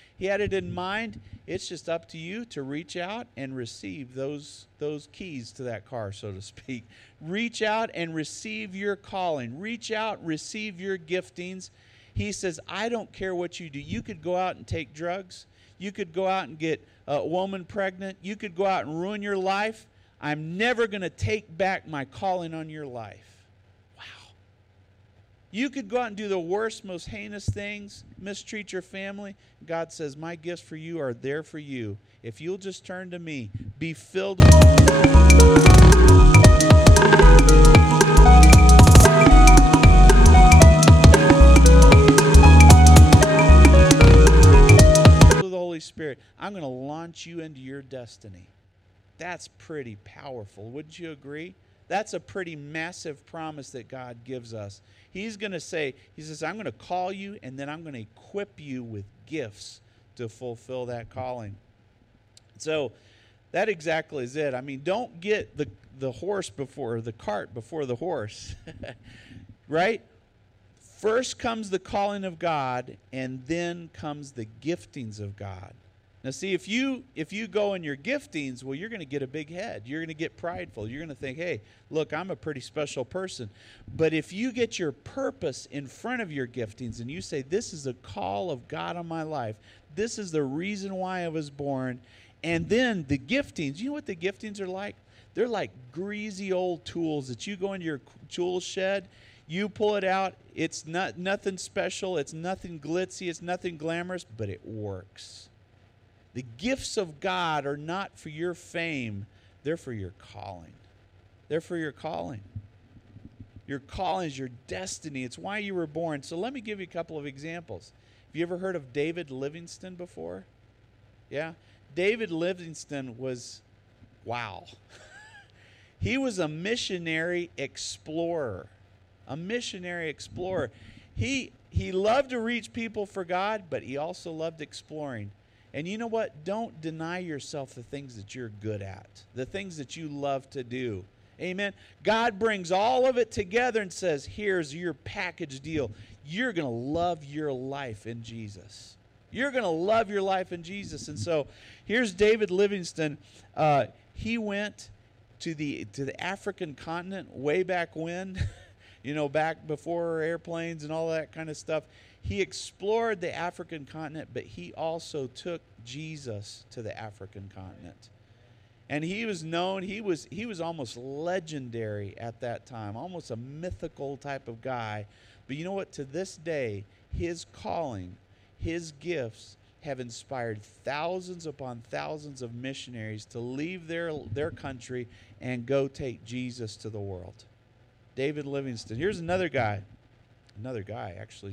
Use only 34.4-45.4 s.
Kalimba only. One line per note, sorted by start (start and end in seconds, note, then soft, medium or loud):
34.52 34.61 D#3 loud
34.62 34.73 C#3 medium
34.78 34.85 D#4 medium
34.88 34.99 D#3 medium
35.14 35.25 D#3 loud
35.40 35.55 D#3 loud
35.56 35.63 C#3 medium
35.66 35.77 D#4 medium
35.82 35.89 D#3 medium
36.08 36.15 D#3 loud
36.34 36.44 D#3 loud
36.44 36.55 C#3 medium
36.60 36.67 D#4 medium
36.70 36.82 D#3 medium
36.96 37.08 D#3 loud
37.22 37.38 D#3 loud
37.39 37.46 C#3 medium
37.49 37.60 D#4 medium
37.65 37.72 D#3 medium
37.91 37.98 D#3 loud
38.17 38.26 D#3 loud
38.27 38.38 C#3 medium
38.43 38.50 D#4 medium
38.53 38.64 D#3 medium
38.79 38.90 D#3 loud
39.05 39.20 D#3 medium
39.21 39.28 C#3 medium
39.31 39.42 D#4 medium
39.47 39.54 D#3 medium
39.73 39.80 D#3 loud
39.83 39.90 F#3 medium
40.09 40.21 A#3 loud
40.26 40.30 D#3 medium
40.36 40.50 D#3 medium
40.52 40.60 D#3 medium
40.62 40.73 D#3 loud
40.88 41.03 D#3 loud
41.04 41.11 C#3 medium
41.14 41.25 D#4 medium
41.30 41.37 D#3 medium
41.56 41.63 D#3 loud
41.82 41.92 D#3 loud
41.92 42.03 C#3 medium
42.08 42.15 D#4 medium
42.18 42.29 D#3 medium
42.44 42.55 D#3 loud
42.70 42.86 D#3 loud
42.86 42.93 C#3 medium
42.96 43.08 D#4 medium
43.13 43.19 D#3 medium
43.39 43.46 D#3 loud
43.65 43.74 D#3 loud
43.75 43.86 C#3 medium
43.91 43.98 D#4 medium
44.01 44.12 D#3 medium
44.27 44.38 D#3 loud
44.53 44.68 D#3 loud
44.69 44.76 C#3 medium
44.79 44.90 D#4 medium
44.95 45.02 D#3 medium
45.21 45.28 D#3 loud